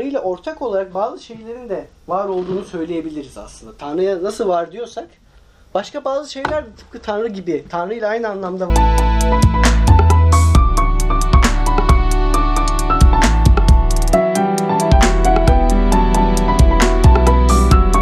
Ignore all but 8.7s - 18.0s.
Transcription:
Already playing: A1 A3 E4 B4
8.76 A5, closed hi-hat
8.98 A5, closed hi-hat
9.21 closed hi-hat
9.32 B5
9.42 A1, kick, closed hi-hat
9.54 B5
9.65 snare, clap, closed hi-hat
9.87 E2 A5, kick, closed hi-hat
9.99 cross-stick
10.10 B5, cross-stick, closed hi-hat
10.32 C#6, open hi-hat
10.55 D1 E3 D4 F#4 D6, kick, closed hi-hat
10.77 C#6, closed hi-hat
11.00 closed hi-hat
11.10 D6
11.21 closed hi-hat
11.33 D1 C#6, kick
11.44 snare, clap, closed hi-hat
11.66 B5, closed hi-hat
11.78 cross-stick
11.89 D1 C#6, kick, cross-stick, closed hi-hat
12.11 closed hi-hat
12.34 D6, closed hi-hat
12.56 D6, closed hi-hat
12.68 closed hi-hat
12.79 closed hi-hat
12.90 E6
13.01 D1, kick, closed hi-hat
13.13 A5
13.23 A1, snare, clap, closed hi-hat
13.45 F#1, kick, closed hi-hat
13.57 cross-stick
13.68 D1, kick, closed hi-hat
13.91 closed hi-hat, open hi-hat
13.96 closed hi-hat
14.02 closed hi-hat
14.08 closed hi-hat
14.13 F#3 B3 E4 E5, closed hi-hat
14.35 G3 G5, closed hi-hat
14.58 closed hi-hat
14.69 A5
14.80 E4, closed hi-hat
14.92 E1 G5, kick
15.02 F#4, snare, clap, closed hi-hat
15.25 E4 F#5, closed hi-hat
15.36 cross-stick
15.47 E1 B3 G5, kick, cross-stick, closed hi-hat
15.70 G3, closed hi-hat
15.92 F#3 A5, closed hi-hat
16.14 G3 A5, closed hi-hat
16.37 closed hi-hat
16.48 B5
16.59 E1 E4, kick, closed hi-hat
16.71 B5
16.81 F#4, snare, clap, closed hi-hat
17.04 B1 E4 A5, kick, closed hi-hat
17.15 cross-stick
17.27 B3 B5, cross-stick, closed hi-hat
17.49 G3 D6, open hi-hat
17.71 E1 F#3 E6, kick, closed hi-hat
17.94 G3 C#6, closed hi-hat

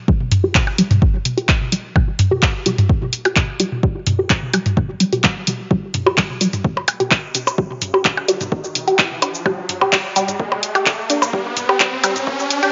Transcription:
0.08 G3, kick
0.20 high tom
0.32 mid tom, open hi-hat
0.44 G4
0.55 G3, kick, clap, high tom
0.67 percussion blips
0.78 G3, open hi-hat
0.91 mid tom, open hi-hat, high tom
1.02 A#3, kick
1.25 open hi-hat, high tom
1.37 G4, open hi-hat
1.49 kick, clap
1.61 high tom
1.72 G3, open hi-hat
1.96 G3, kick, high tom, percussion blips
2.19 mid tom, open hi-hat
2.31 G4, high tom
2.43 G3, kick, clap
2.66 G3, open hi-hat, high tom
2.78 mid tom, open hi-hat
2.89 A#3, kick
3.02 high tom
3.13 open hi-hat
3.25 G4, open hi-hat, percussion blips
3.36 kick, clap, high tom
3.60 G3, open hi-hat
3.72 high tom
3.83 G3, kick
4.07 mid tom, open hi-hat, high tom
4.19 G4
4.30 G3, kick, clap
4.43 high tom
4.54 G3, open hi-hat, percussion blips
4.66 mid tom, open hi-hat
4.77 A#3, kick, high tom
5.00 G3, open hi-hat
5.12 G4, open hi-hat, high tom
5.24 G3, kick, clap
5.47 G3, open hi-hat, high tom
5.71 G3, kick, riser
5.94 mid tom, open hi-hat, high tom
6.06 G4, percussion blips
6.18 G3, kick, clap
6.30 high tom
6.41 G3, open hi-hat, shaker
6.53 mid tom, open hi-hat, shaker
6.64 A#3, kick, high tom
6.77 percussion blips
6.88 open hi-hat, percussion blips
7.00 G4, open hi-hat, high tom
7.11 kick, clap
7.35 D4, open hi-hat, high tom, shaker
7.47 percussion blips, shaker
7.58 G3, kick
7.71 high tom
7.82 mid tom, open hi-hat, shaker
7.94 G4, percussion blips
8.05 G3, kick, clap, high tom
8.17 percussion blips
8.28 G3, open hi-hat, shaker
8.41 mid tom, open hi-hat, high tom, shaker
8.52 A#3, kick
8.64 shaker
8.75 open hi-hat, high tom
8.88 G4, open hi-hat
8.99 kick, clap
9.11 high tom
9.22 D4, open hi-hat, percussion blips
9.34 shaker
9.46 G3, kick, high tom, percussion blips
9.69 mid tom, open hi-hat
9.81 G4, high tom, percussion blips
9.93 G3, kick, clap
10.16 G3, open hi-hat, high tom, shaker
10.28 mid tom, open hi-hat, shaker
10.39 A#3, kick
10.52 high tom, percussion blips
10.63 open hi-hat
10.75 G4, open hi-hat, percussion blips
10.86 kick, clap, high tom
11.10 D4, open hi-hat, shaker
11.22 high tom, percussion blips, shaker
11.33 G3, kick
11.57 mid tom, open hi-hat, high tom, shaker
11.69 G4, percussion blips
11.80 G3, kick, clap
11.93 high tom
12.04 G3, open hi-hat, percussion blips, shaker
12.16 mid tom, open hi-hat, shaker
12.27 A#3, kick, high tom
12.39 shaker
12.51 open hi-hat
12.63 G4, open hi-hat, high tom

